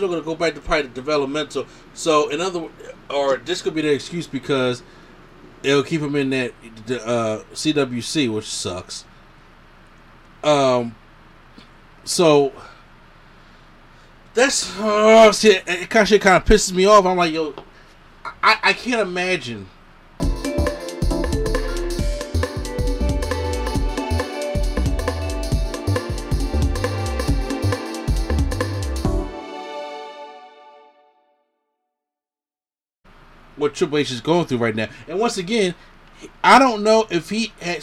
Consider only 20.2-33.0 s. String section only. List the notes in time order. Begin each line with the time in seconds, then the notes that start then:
21.99 A4
22.67 D5
23.04 F#5
25.30 G4
25.84 C5
29.04 A4
29.13 D5
29.20 F#5